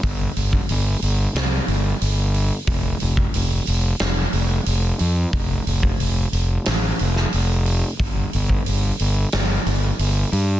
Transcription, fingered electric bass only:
\new Staff \with { instrumentName = "Fingered electric bass" } { \clef bass \time 4/4 \key f \lydian \tempo 4 = 90 g,,8 g,,8 g,,8 g,,8 c,8 g,,8 g,,4 | f,,8 f,,8 f,,8 f,,8 f,,8 f,,8 f,,8 f,8 | f,,8 f,,8 f,,8 f,,8 a,,8 f,,8 f,,4 | g,,8 g,,8 g,,8 g,,8 g,,8 g,,8 g,,8 g,8 | }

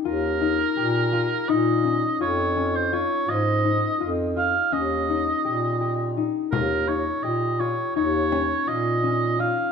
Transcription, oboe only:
\new Staff \with { instrumentName = "Oboe" } { \time 9/8 \key ees \mixolydian \tempo 4. = 56 bes'2 ees''4 des''8. c''16 des''8 | ees''4 r8 f''8 ees''2 r8 | bes'8 des''8 ees''8 des''8 des''4 ees''4 f''8 | }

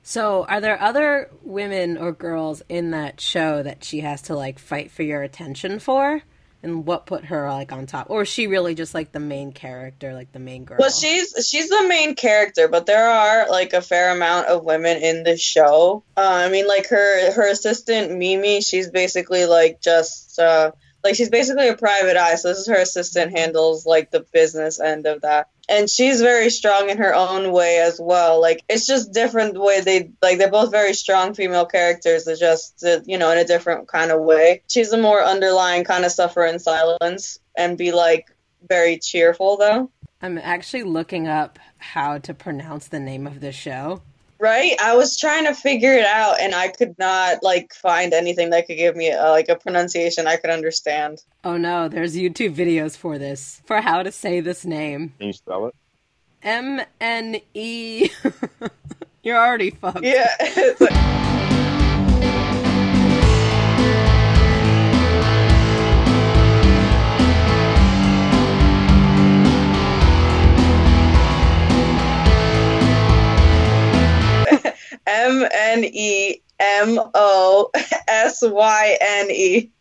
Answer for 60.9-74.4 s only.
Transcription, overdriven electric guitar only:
\new Staff \with { instrumentName = "Overdriven electric guitar" } { \clef bass \time 4/4 \key g \mixolydian \tempo 4 = 106 <g, d g b d'>8. <g b d'>16 <g, d g b d'>8 <d g b d'>8. <g b d'>16 <d g b d'>8 <g, d g b d'>16 <g b d'>8 <g b d'>16 | <a, e a>4 <a, e a>8 <a, e a>8 <a, e a>4 <a, e a>8 <a, e a>8 | <a, e a>4 <a, e a>8 <a, e a>8 <a, e a>4 <a, e a>8 <a, e a>8 | <g, d g>4 <g, d g>8 <g, d g>8 <g, d g>4 <g, d g>8 <g, d g>8 |
<e, b, e>4 <e, b, e>8 <e, b, e>8 <e, b, e>4 <e, b, e>8 <e, b, e>8 | <a, e a>4 <a, e a>8 <a, e a>8 <a, e a>4 <a, e a>8 <a, e a>8 | }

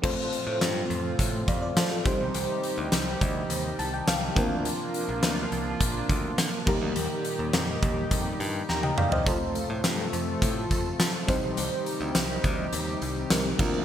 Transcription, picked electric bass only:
\new Staff \with { instrumentName = "Picked electric bass" } { \clef bass \time 4/4 \key c \dorian \tempo 4 = 104 f,16 r8 a,16 g,8 f,8 a,8 f,8 f16 r16 c,16 ces,16 | c,16 r8 d,16 c,8 d,8 ees,8 c,8 c,8 d,8~ | d,16 r8 bes,,16 d,8 c,8 bes,,8 d,8 d16 r16 ees,16 d,16 | ees,16 r8 ees,16 f,8 ees,8 f,8 g,8 ees,8 e,8 |
f,16 r8 a,16 g,8 f,8 a,8 f,8 f16 r16 c,16 ces,16 | c,16 r8 d,16 c,8 d,8 ees,8 c,8 c,8 d,8 | }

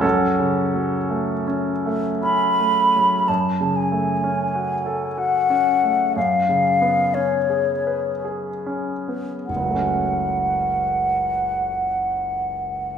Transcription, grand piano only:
<<
  \new Staff \with { instrumentName = "Grand piano" } { \time 3/4 \key fis \minor \tempo 4 = 56 <cis' fis' a'>2 r4 | r2. | r2. | <fis,, cis, fis a cis' fis'>2. | }
  \new Staff \with { instrumentName = "Grand piano" } { \time 3/4 \key fis \minor \tuplet 3/2 { fis,8 cis8 fis8 a8 cis'8 a8 cis'8 a8 fis8 } | \tuplet 3/2 { fis,8 cis8 a8 cis'8 fis'8 a'8 fis'8 cis'8 a8 } | \tuplet 3/2 { fis,8 cis8 b8 cis'8 gis'8 b'8 gis'8 cis'8 b8 } | r2. | }
>>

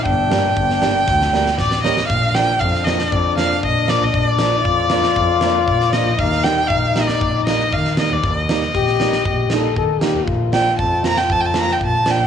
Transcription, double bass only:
\new Staff \with { instrumentName = "Double bass" } { \clef bass \time 4/4 \key g \minor \tempo 4 = 117 g,,8 g,8 g,,4 d,4 a,,8 r8 | \key bes \major bes,,8 r8 f,4 f,4 bes,8. bes,,16 | bes,,8 r8 f,4 f,4 bes,8. bes,,16 | ees,8 r8 bes,,4 bes,,4 ees8. ees,16 |
ees,8 r8 bes,,4 bes,,4 ees8. ees,16 | bes,,8 r8 f,4 f,4 bes,8. bes,,16 | }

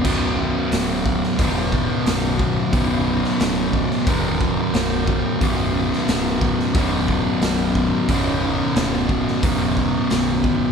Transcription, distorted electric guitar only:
\new Staff \with { instrumentName = "Distorted electric guitar" } { \clef bass \time 4/4 \key b \minor \tempo 4 = 90 <b,, fis, b,>2 <b,, fis, b,>2 | <b,, fis, b,>2 <b,, fis, b,>2 | <b,, fis, b,>2 <b,, fis, b,>2 | <b,, fis, b,>2 <b,, fis, b,>2 | }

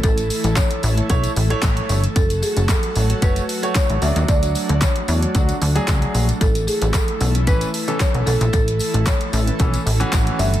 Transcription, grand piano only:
\new Staff \with { instrumentName = "Grand piano" } { \time 4/4 \key a \major \tempo 4 = 113 r4. <e' cis''>16 <e' cis''>16 <a e' cis''>16 r8 <a e' cis''>4 r16 | r4. <fis' cis''>16 <fis' cis''>16 <a fis' cis''>16 r8 <a fis' cis''>8. <fis d' d''>8~ | <fis d' d''>4 r8 <d' cis''>16 <d' cis''>16 <fis d' fis'>16 r8 <fis d' gis'>4 r16 | r4. <cis' a'>16 <cis' a'>16 <e cis' b'>16 r8 <e cis' a'>4 r16 |
r4. <cis' a'>16 <cis' b'>16 <e cis' a'>16 r8 <e cis' fis'>4 r16 | }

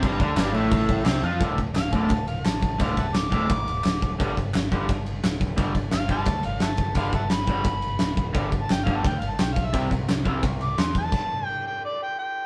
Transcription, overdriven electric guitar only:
\new Staff \with { instrumentName = "Overdriven electric guitar" } { \clef bass \time 4/4 \key g \major \tempo 4 = 173 <g, g>8 <d d'>8 <g, g>8 <a, a>4. <c c'>8 <f f'>8 | <d, a, d>8 r4 <d, a, d>8 r2 | <d, a, d>8 r4 <d, a, d>8 r2 | <g, d g>8 r4 <g, d g>8 r2 |
<g, d g>8 r4 <g, d g>8 r2 | <g, d g>8 r4 <g, d g>8 r2 | <g, d g>8 r4 <g, d g>8 r2 | <c g c'>8 r4 <c g c'>8 r2 |
r1 | }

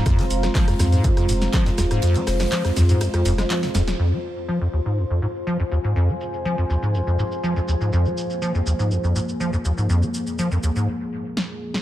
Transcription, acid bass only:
\new Staff \with { instrumentName = "Acid bass" } { \clef bass \time 4/4 \key f \minor \tempo 4 = 122 f,16 aes16 r8 f16 f,16 ees,16 aes,16 f,16 f,16 aes,16 r16 f16 f,16 ees,16 aes,16 | f,16 aes16 r8 f16 f,16 ees,16 aes,16 f,16 f,16 f,16 aes16 f16 c16 f,16 r16 | f,16 aes16 r8 f16 f,16 ees,16 aes,16 f,16 f,16 aes,16 r16 f16 f,16 ees,16 aes,16 | f,16 aes16 r8 f16 f,16 ees,16 aes,16 f,16 f,16 aes,16 r16 f16 f,16 ees,16 aes,16 |
f,16 aes16 r8 f16 f,16 ees,16 aes,16 f,16 f,16 aes,16 r16 f16 f,16 ees,16 aes,16 | f,16 aes16 r8 f16 f,16 ees,16 aes,16 r2 | }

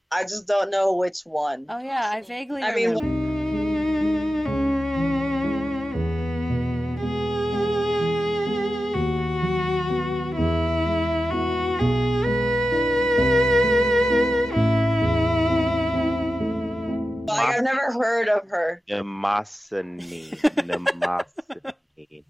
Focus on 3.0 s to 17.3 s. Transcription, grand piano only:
\new Staff \with { instrumentName = "Grand piano" } { \clef bass \time 6/8 \key e \major \tempo 4. = 42 bis,,8 gis8 <gis dis'>8 cis,8 e8 <gis e'>8 | e,8 b,8 <gis b>8 <gis b>8 e8 <gis b>8 | dis,8 fis8 b8 e,8 gis8 <b e'>8 | \key a \minor b,,8 gis8 <d' e'>8 c,8 a8 <c' e'>8 |
a,,8 e,8 <c' e'>8 <c' e'>8 a8 <c' e'>8 | }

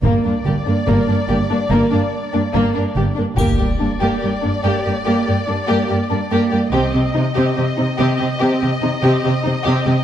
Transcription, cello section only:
\new Staff \with { instrumentName = "Cello section" } { \clef bass \time 4/4 \key g \minor \tempo 4 = 72 g,16 g,16 g,16 g,16 g,16 g,16 g,16 g,16 g,16 g,16 r16 g,16 g,16 g,16 g,16 g,16 | g,16 g,16 g,16 g,16 g,16 g,16 g,16 g,16 g,16 g,16 g,16 g,16 g,16 g,16 g,16 g,16 | c16 c16 c16 c16 c16 c16 c16 c16 c16 c16 c16 c16 c16 c16 c16 c16 | }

